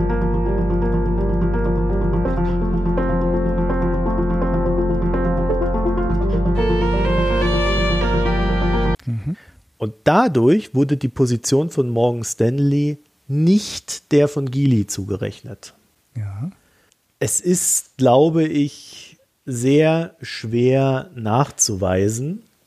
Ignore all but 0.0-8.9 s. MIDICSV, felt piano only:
0, 0, Header, 1, 2, 480
1, 0, Start_track
1, 0, Key_signature, -2, "minor"
1, 0, Tempo, 480000
1, 332, Time_signature, 4, 2, 24, 8
1, 8950, End_track
2, 0, Start_track
2, 0, Title_t, "Felt piano"
2, 0, Program_c, 0, 0
2, 0, Control_c, 0, 64, 127
2, 0, Note_on_c, 0, 53, 82
2, 0, Note_on_c, 0, 55, 54
2, 0, Note_on_c, 0, 58, 78
2, 94, Note_off_c, 0, 58, 0
2, 94, Note_on_c, 0, 58, 83
2, 162, Note_off_c, 0, 58, 0
2, 214, Note_off_c, 0, 53, 0
2, 214, Note_on_c, 0, 53, 77
2, 281, Note_off_c, 0, 53, 0
2, 338, Note_on_c, 0, 53, 58
2, 449, Note_off_c, 0, 53, 0
2, 459, Note_off_c, 0, 55, 0
2, 459, Note_on_c, 0, 55, 59
2, 569, Note_off_c, 0, 55, 0
2, 579, Note_on_c, 0, 53, 61
2, 684, Note_off_c, 0, 53, 0
2, 699, Note_on_c, 0, 53, 74
2, 810, Note_off_c, 0, 53, 0
2, 815, Note_on_c, 0, 58, 77
2, 882, Note_off_c, 0, 58, 0
2, 937, Note_on_c, 0, 53, 74
2, 1003, Note_off_c, 0, 53, 0
2, 1056, Note_on_c, 0, 53, 62
2, 1168, Note_off_c, 0, 53, 0
2, 1175, Note_on_c, 0, 55, 61
2, 1287, Note_off_c, 0, 55, 0
2, 1292, Note_on_c, 0, 53, 62
2, 1398, Note_off_c, 0, 53, 0
2, 1413, Note_on_c, 0, 53, 79
2, 1527, Note_off_c, 0, 53, 0
2, 1534, Note_on_c, 0, 58, 76
2, 1601, Note_off_c, 0, 58, 0
2, 1654, Note_on_c, 0, 53, 72
2, 1721, Note_off_c, 0, 53, 0
2, 1772, Note_on_c, 0, 53, 62
2, 1886, Note_off_c, 0, 53, 0
2, 1894, Note_on_c, 0, 55, 64
2, 2007, Note_off_c, 0, 55, 0
2, 2011, Note_on_c, 0, 53, 61
2, 2116, Note_off_c, 0, 53, 0
2, 2131, Note_on_c, 0, 53, 80
2, 2245, Note_off_c, 0, 53, 0
2, 2251, Note_on_c, 0, 60, 75
2, 2267, Control_c, 0, 64, 0
2, 2320, Note_off_c, 0, 60, 0
2, 2371, Note_on_c, 0, 53, 85
2, 2438, Control_c, 0, 64, 127
2, 2440, Note_off_c, 0, 53, 0
2, 2491, Note_on_c, 0, 53, 61
2, 2606, Note_off_c, 0, 53, 0
2, 2613, Note_on_c, 0, 57, 53
2, 2726, Note_off_c, 0, 57, 0
2, 2733, Note_on_c, 0, 53, 62
2, 2839, Note_off_c, 0, 53, 0
2, 2854, Note_on_c, 0, 53, 76
2, 2967, Note_off_c, 0, 53, 0
2, 2975, Note_on_c, 0, 60, 80
2, 3042, Note_off_c, 0, 60, 0
2, 3094, Note_on_c, 0, 53, 73
2, 3161, Note_off_c, 0, 53, 0
2, 3214, Note_on_c, 0, 53, 63
2, 3327, Note_off_c, 0, 53, 0
2, 3336, Note_on_c, 0, 57, 57
2, 3448, Note_off_c, 0, 57, 0
2, 3456, Note_on_c, 0, 53, 60
2, 3562, Note_off_c, 0, 53, 0
2, 3577, Note_on_c, 0, 53, 76
2, 3688, Note_off_c, 0, 53, 0
2, 3696, Note_on_c, 0, 60, 77
2, 3762, Note_off_c, 0, 60, 0
2, 3818, Note_on_c, 0, 53, 82
2, 3883, Note_off_c, 0, 53, 0
2, 3936, Note_on_c, 0, 53, 60
2, 4048, Note_off_c, 0, 53, 0
2, 4059, Note_on_c, 0, 57, 59
2, 4170, Note_off_c, 0, 57, 0
2, 4178, Note_on_c, 0, 53, 63
2, 4284, Note_off_c, 0, 53, 0
2, 4299, Note_on_c, 0, 53, 79
2, 4409, Note_off_c, 0, 53, 0
2, 4416, Note_on_c, 0, 60, 79
2, 4482, Note_off_c, 0, 60, 0
2, 4537, Note_on_c, 0, 53, 68
2, 4603, Note_off_c, 0, 53, 0
2, 4657, Note_on_c, 0, 53, 63
2, 4769, Note_off_c, 0, 53, 0
2, 4781, Note_on_c, 0, 57, 56
2, 4890, Note_off_c, 0, 57, 0
2, 4901, Note_on_c, 0, 53, 60
2, 5002, Note_off_c, 0, 53, 0
2, 5017, Note_on_c, 0, 53, 82
2, 5129, Note_off_c, 0, 53, 0
2, 5136, Note_on_c, 0, 60, 78
2, 5203, Note_off_c, 0, 60, 0
2, 5259, Note_on_c, 0, 53, 77
2, 5324, Note_off_c, 0, 53, 0
2, 5377, Note_on_c, 0, 53, 58
2, 5488, Note_off_c, 0, 53, 0
2, 5501, Note_on_c, 0, 60, 57
2, 5610, Note_off_c, 0, 60, 0
2, 5618, Note_on_c, 0, 65, 63
2, 5729, Note_off_c, 0, 65, 0
2, 5740, Note_on_c, 0, 57, 62
2, 5844, Note_off_c, 0, 57, 0
2, 5859, Note_on_c, 0, 57, 57
2, 5970, Note_off_c, 0, 57, 0
2, 5974, Note_on_c, 0, 65, 78
2, 6087, Note_off_c, 0, 65, 0
2, 6096, Note_on_c, 0, 53, 63
2, 6105, Control_c, 0, 64, 0
2, 6208, Note_off_c, 0, 53, 0
2, 6216, Note_on_c, 0, 55, 58
2, 6271, Control_c, 0, 64, 127
2, 6328, Note_off_c, 0, 55, 0
2, 6338, Note_on_c, 0, 53, 57
2, 6440, Note_off_c, 0, 53, 0
2, 6455, Note_on_c, 0, 53, 72
2, 6567, Note_off_c, 0, 53, 0
2, 6576, Note_on_c, 0, 58, 78
2, 6642, Note_off_c, 0, 58, 0
2, 6696, Note_on_c, 0, 53, 76
2, 6762, Note_off_c, 0, 53, 0
2, 6816, Note_on_c, 0, 53, 65
2, 6928, Note_off_c, 0, 53, 0
2, 6940, Note_on_c, 0, 55, 62
2, 7050, Note_off_c, 0, 55, 0
2, 7055, Note_on_c, 0, 53, 65
2, 7164, Note_off_c, 0, 53, 0
2, 7179, Note_on_c, 0, 53, 76
2, 7289, Note_off_c, 0, 53, 0
2, 7298, Note_on_c, 0, 58, 80
2, 7363, Note_off_c, 0, 58, 0
2, 7419, Note_on_c, 0, 53, 74
2, 7484, Note_off_c, 0, 53, 0
2, 7536, Note_on_c, 0, 53, 66
2, 7648, Note_off_c, 0, 53, 0
2, 7654, Note_on_c, 0, 55, 64
2, 7767, Note_off_c, 0, 55, 0
2, 7776, Note_on_c, 0, 53, 61
2, 7880, Note_off_c, 0, 53, 0
2, 7895, Note_on_c, 0, 53, 80
2, 8007, Note_off_c, 0, 53, 0
2, 8015, Note_on_c, 0, 58, 81
2, 8082, Note_off_c, 0, 58, 0
2, 8133, Note_on_c, 0, 53, 81
2, 8201, Note_off_c, 0, 53, 0
2, 8253, Note_on_c, 0, 53, 64
2, 8366, Note_off_c, 0, 53, 0
2, 8374, Note_on_c, 0, 55, 60
2, 8487, Note_off_c, 0, 55, 0
2, 8494, Note_on_c, 0, 53, 61
2, 8599, Note_off_c, 0, 53, 0
2, 8614, Note_on_c, 0, 53, 79
2, 8727, Note_off_c, 0, 53, 0
2, 8734, Note_on_c, 0, 58, 83
2, 8801, Note_off_c, 0, 58, 0
2, 8853, Note_on_c, 0, 53, 80
2, 8921, Note_off_c, 0, 53, 0
2, 8950, End_track
0, 0, End_of_file